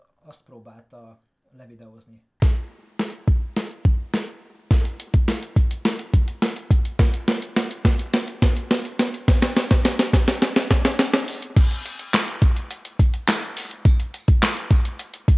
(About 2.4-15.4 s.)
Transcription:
2.42 kick, snare
2.99 snare
3.28 kick
3.57 snare
3.85 kick
4.14 snare
4.71 kick, snare, closed hi-hat
4.85 closed hi-hat
5.00 closed hi-hat
5.14 kick, closed hi-hat
5.28 snare, closed hi-hat
5.42 closed hi-hat
5.56 kick, closed hi-hat
5.71 closed hi-hat
5.85 snare, closed hi-hat
5.99 closed hi-hat
6.14 kick, closed hi-hat
6.28 closed hi-hat
6.42 snare, closed hi-hat
6.56 closed hi-hat
6.71 kick, closed hi-hat
6.85 closed hi-hat
6.99 kick, snare, closed hi-hat, tambourine
7.14 closed hi-hat
7.28 snare, closed hi-hat, tambourine
7.42 closed hi-hat
7.56 snare, closed hi-hat, tambourine
7.71 closed hi-hat
7.85 kick, snare, closed hi-hat, tambourine
7.99 closed hi-hat
8.14 snare, closed hi-hat, tambourine
8.28 closed hi-hat
8.42 kick, snare, closed hi-hat, tambourine
8.56 closed hi-hat
8.71 snare, closed hi-hat, tambourine
8.85 closed hi-hat
8.99 snare, closed hi-hat, tambourine
9.14 closed hi-hat
9.28 kick, snare, closed hi-hat, tambourine
9.42 snare, closed hi-hat
9.57 snare, closed hi-hat, tambourine
9.71 kick, snare, closed hi-hat
9.85 snare, closed hi-hat, tambourine
9.99 snare, closed hi-hat
10.13 kick, snare, closed hi-hat, tambourine
10.28 snare, closed hi-hat
10.42 snare, closed hi-hat, tambourine
10.56 snare, closed hi-hat
10.71 kick, snare, closed hi-hat
10.85 snare, closed hi-hat
10.99 snare, closed hi-hat, tambourine
11.13 snare, closed hi-hat
11.28 open hi-hat, tambourine
11.42 closed hi-hat
11.57 kick, closed hi-hat, crash, tambourine
11.71 closed hi-hat
11.85 closed hi-hat, tambourine
11.99 closed hi-hat
12.14 snare, clap, closed hi-hat, tambourine
12.28 closed hi-hat
12.42 kick, closed hi-hat, tambourine
12.56 closed hi-hat
12.71 closed hi-hat
12.85 closed hi-hat
12.99 kick, closed hi-hat, tambourine
13.14 closed hi-hat
13.28 snare, clap, closed hi-hat, tambourine
13.42 closed hi-hat
13.57 open hi-hat, tambourine
13.71 closed hi-hat
13.85 kick, closed hi-hat, tambourine
14.00 closed hi-hat
14.14 closed hi-hat, tambourine
14.28 kick, closed hi-hat
14.42 snare, clap, closed hi-hat, tambourine
14.57 closed hi-hat
14.71 kick, closed hi-hat, tambourine
14.85 closed hi-hat
14.99 closed hi-hat
15.14 closed hi-hat
15.28 kick, closed hi-hat

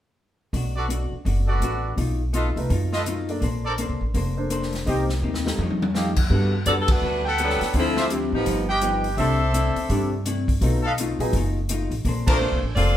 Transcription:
0.53 B1 B2 A3 D4 F#4, kick, open hi-hat
0.76 F#4 A4 B4 D5
0.88 B2 A3 D4 F#4, closed hi-hat
1.12 muted upright bass stroke
1.25 F#1 B2 A3 D4 F#4, kick, open hi-hat
1.46 F#4 A4 B4 D5
1.60 A1 B2 A3 D4 F#4, closed hi-hat
1.96 B1 B2 A3 D#4 F4, kick, open hi-hat
2.33 B2 A3 D#4 F4 A4 B4 D#5, closed hi-hat
2.56 C2 A3 D#4 F4 B4, open hi-hat
2.69 F#2 B2 A3 D#4 F4, kick, open hi-hat
2.92 F4 A4 B4 D#5, snare
3.06 B2 A3 D#4 F4, closed hi-hat
3.29 A#3 D4 A4 D5, open hi-hat
3.40 A#1 A#3 D4 A4 C5, kick, open hi-hat
3.65 A4 A#4 C5 D5
3.78 A#3 D4 A4 C5, closed hi-hat
3.89 C2
4.01 A1
4.14 F1 A#3 D4 A4 C5, kick, open hi-hat
4.37 A#3 D4 A4 C5
4.50 A#3 D4 A4 C5, closed hi-hat
4.62 snare
4.73 snare, open hi-hat
4.86 C2 C3 A#3 D#4 G4 A#4 C5 D#5, kick, open hi-hat
5.09 snare
5.22 D#2 C3 A#3 D#4 G4
5.34 snare
5.45 G3 D#4 F4 A4, snare
5.58 F2 F3 A3, high tom
5.62 D#4 G4
5.70 high tom
5.82 high tom
5.94 F3 A3 D#4 G4 A4 D#5 F5, snare
6.16 kick, crash
6.30 G2 G3 B3 D4 F#4 A4, kick
6.35 A4
6.66 F#2 G3 B3 D4 F#4 A4 D5, closed hi-hat
6.82 A4
6.88 A3 D4 F#4 B4, kick, ride
7.02 D2 G3 B3 F#4
7.06 A4
7.24 A4 B4 F#5 G5
7.38 G3 B3 D4 F#4 A4, closed hi-hat
7.42 F#3 A4
7.50 snare
7.61 muted upright bass stroke, snare, open hi-hat
7.74 D2 D3 F3 C4 D4 E4 A4, kick, open hi-hat
7.78 F3 E4 A4
7.96 F4 C5 D5 E5, snare
8.10 D3 F3 C4 D4 E4 G4, closed hi-hat
8.32 A1 F3 B3 D#4 G4
8.45 G1 G2 F3 B3 D#4, kick, open hi-hat
8.67 G4 B4 D#5 G5
8.81 G2 F3 B3 D#4, closed hi-hat
9.04 open hi-hat
9.16 C2 C3 G3 A3 C4 D4 E4 A4 C5 D5 E5, kick, open hi-hat
9.21 E4
9.52 C3 A3 D4 E4, closed hi-hat
9.75 muted upright bass stroke, open hi-hat
9.89 G2 C3 G3 A3 C4 D4 E4 G4, kick, open hi-hat
10.25 C3 A3 D4 E4, closed hi-hat
10.48 kick, open hi-hat
10.61 B1 B2 F#3 A3 B3 D#4 F4 A4, kick, open hi-hat
10.83 A4 B4 D#5 F5
10.98 B2 A3 D#4 F4, closed hi-hat
11.19 A#1 F#3 B3 D#4 F4 G#4, open hi-hat
11.33 F#1 B2 A3, kick, open hi-hat
11.37 D#4 F4
11.69 B2 A3 D#4 F4, closed hi-hat
11.91 A1, open hi-hat
12.05 A#1 A#3 D4 A4 C5, kick, open hi-hat
12.26 F3 A3 A#3 C4 D4 F4 A4 A#4 C5 D5 A5, kick, ride
12.41 A#3 D4 A4 C5
12.52 C2
12.63 A1
12.75 F1 A#3 C4 D4 F4 A4 C5 D5, kick, open hi-hat

